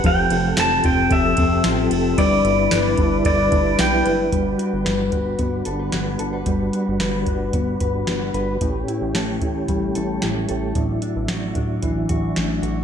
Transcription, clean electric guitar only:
X:1
M:4/4
L:1/16
Q:1/4=112
K:G
V:1 name="Clean electric guitar"
=F,2 =F2 A2 C2 A2 C2 F2 A2 | G,2 E2 B2 D2 A B D2 D E B2 | G,2 F2 B2 F2 B,2 A B F2 A B | G,2 F2 B2 F2 B,2 B2 F2 B2 |
A,,2 E2 A2 E2 G,2 A2 E2 A2 | A,,2 D2 F2 D2 E,2 F2 D2 F2 |]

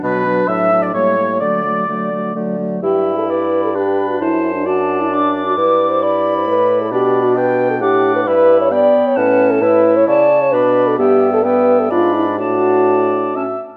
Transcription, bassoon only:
X:1
M:3/4
L:1/8
Q:1/4=132
K:D
V:1 name="Bassoon" clef=bass
B,,2 A,,2 A,,2 | D,2 D,2 D,2 | [K:G] G,,6 | F,,6 |
G,,4 A,,2 | B,,4 A,,2 | [K:D] G,,4 A,,2 | A,,2 C,2 B,,2 |
G,,4 ^G,,2 | A,,4- A,, z |]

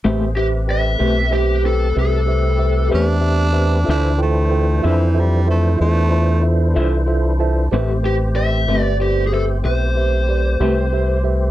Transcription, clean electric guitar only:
X:1
M:12/8
L:1/8
Q:3/8=62
K:Am
V:1 name="Clean electric guitar"
[A,CGB] z2 [A,CGB] z4 z [A,CGB] z2 | [DFce] z2 [DFce] z4 z [DFce] z2 | [A,CGB] z2 [A,CGB] z4 z [A,CGB] z2 |]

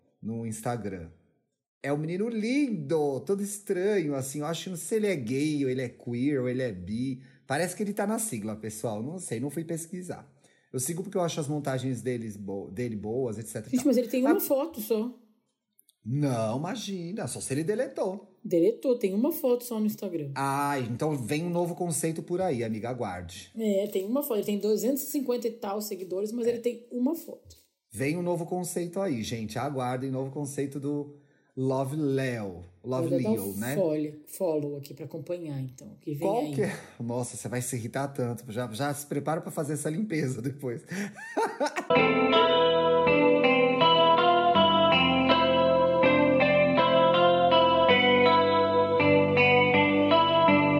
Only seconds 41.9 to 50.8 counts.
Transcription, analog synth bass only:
X:1
M:4/4
L:1/8
Q:1/4=81
K:C
V:1 name="Analog synth bass" clef=bass
E,,,3 E,,,2 E,,,2 G,,, | F,,,3 F,,,2 F,,,3 | G,,,3 G,,,2 G,,,2 G,,, |]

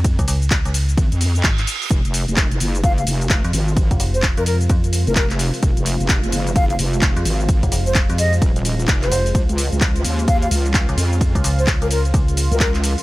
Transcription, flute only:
X:1
M:4/4
L:1/16
Q:"Swing 16ths" 1/4=129
K:Fphr
V:1 name="Flute"
z16 | z8 f f z6 | z3 c z B B z4 B B z3 | z8 f f z6 |
z3 c z2 e z6 c3 | z8 f f z6 | z3 c z B B z4 B B z3 |]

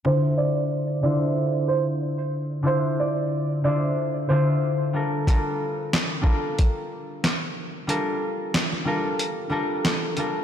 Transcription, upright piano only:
X:1
M:4/4
L:1/16
Q:"Swing 16ths" 1/4=92
K:Dm
V:1 name="Upright piano"
c2 d4 d2 z2 c z4 z | c2 d4 d2 z2 c z4 z | z16 | z16 |]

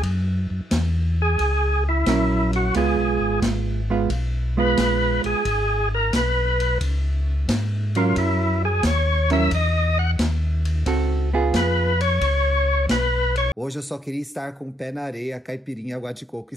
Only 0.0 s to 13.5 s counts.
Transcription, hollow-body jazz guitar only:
X:1
M:4/4
L:1/8
Q:"Swing" 1/4=89
K:Dbmix
V:1 name="Hollow-body jazz guitar"
z6 [G,D_FB]2 | [A,CF]3 [A,CF] z [A,CF]3 | z6 z [G,DB]- | [G,DB]2 z [G,D_FB] z4 |
[=CG=A] [_CF_A]2 z4 z |]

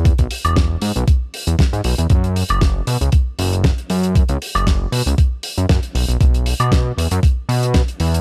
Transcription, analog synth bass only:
X:1
M:4/4
L:1/16
Q:"Swing 16ths" 1/4=117
K:Bmix
V:1 name="Analog synth bass" clef=bass
E,, B,,, z E,,,3 G,, B,,, z3 E,, z G,, B,,, E,, | F,,3 F,,,3 B,, C,, z2 F,,,3 z F,,2- | F,, C,, z F,,,3 B,, C,, z3 F,, F,, z B,,, B,,, | B,,,3 B,,3 E,, F,, z2 B,,3 z E,,2 |]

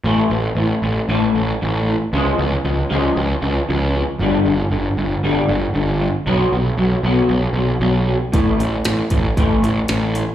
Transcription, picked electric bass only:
X:1
M:4/4
L:1/8
Q:1/4=116
K:Amix
V:1 name="Picked electric bass" clef=bass
A,,, A,,, A,,, A,,, A,,, A,,, A,,,2 | C,, C,, C,, C,, C,, C,, C,,2 | G,,, G,,, G,,, G,,, G,,, G,,, G,,,2 | B,,, B,,, B,,, B,,, B,,, B,,, B,,,2 |
A,,, A,,, A,,, A,,, A,,, A,,, A,,,2 |]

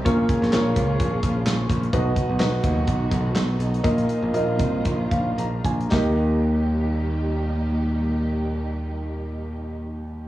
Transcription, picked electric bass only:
X:1
M:4/4
L:1/16
Q:"Swing 16ths" 1/4=116
K:Ebmix
V:1 name="Picked electric bass" clef=bass
B,,,2 z B,,, B,,,2 D,,2 B,,,2 B,,,2 B,,,2 B,,,2 | =B,,,2 z B,,, B,,,2 ^D,,2 B,,,2 B,,,2 B,,,2 B,,,2 | B,,,2 z B,,, B,,,2 C,,2 B,,,2 B,,,2 B,,,2 B,,,2 | E,,16- |
E,,16 |]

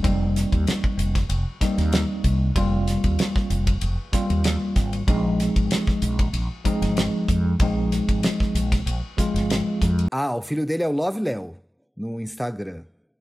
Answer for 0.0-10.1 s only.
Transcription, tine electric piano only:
X:1
M:4/4
L:1/8
Q:"Swing 16ths" 1/4=95
K:Fm
V:1 name="Tine electric piano"
[G,B,CE]4 z [G,B,CE]3 | [G,B,CF]4 z [G,B,CF]3 | [F,A,CE]4 z [F,A,CE]3 | [F,A,CE]4 z [F,A,CF]3 |]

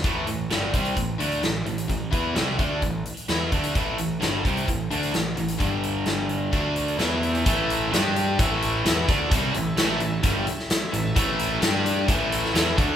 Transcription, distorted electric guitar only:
X:1
M:4/4
L:1/8
Q:1/4=130
K:Amix
V:1 name="Distorted electric guitar" clef=bass
[A,,E,A,] [A,,E,] [G,,D,G,] [=C,G,=C] [A,,E,] [D,A,D] [A,,E,] [A,,E,] | [A,,E,] [E,B,E] [=C,G,=C] [D,A,D] [A,,E,] z [E,B,E] [D,A,D] | [A,,E,A,] [A,,E,] [G,,D,G,] [=C,G,=C] [A,,E,] [D,A,D] [A,,E,] [A,,E,] | [G,,D,G,]4 [D,A,D]2 [E,B,E]2 |
[A,,E,A,]2 [G,DG]2 [A,,E,A,]2 [E,B,E] [D,A,D] | [=C,G,=C] [A,,E,] [A,,E,A,] [A,,E,] [G,,D,G,] z2 [A,,E,] | [A,,E,A,]2 [G,DG]2 [A,,E,A,]2 [E,B,E] [D,A,D] |]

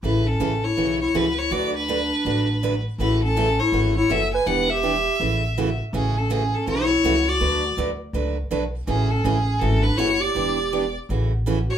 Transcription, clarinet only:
X:1
M:4/4
L:1/8
Q:"Swing" 1/4=163
K:A
V:1 name="Clarinet"
E C2 E2 E E E | F D6 z | E C2 E2 E A B | B =G3 z4 |
C C C C E3 F- | F2 z6 | C C C2 C D E =G- | =G3 z4 F |]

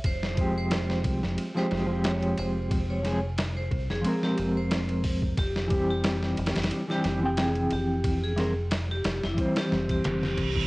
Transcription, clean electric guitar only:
X:1
M:4/4
L:1/16
Q:"Swing 16ths" 1/4=90
K:Fm
V:1 name="Clean electric guitar"
z2 [F,A,CG]6- [F,A,CG] [F,A,CG]2 [F,A,CG]4- [F,A,CG]- | [F,A,CG]2 [F,A,CA] z4 z [F,A,CB]8 | z2 [=E,G,CG]6- [E,G,CG] [E,G,CG]2 [E,Cg]4- [E,Cg]- | [=E,Cg]2 [E,G,CB] z4 z [E,G,Cc]8 |]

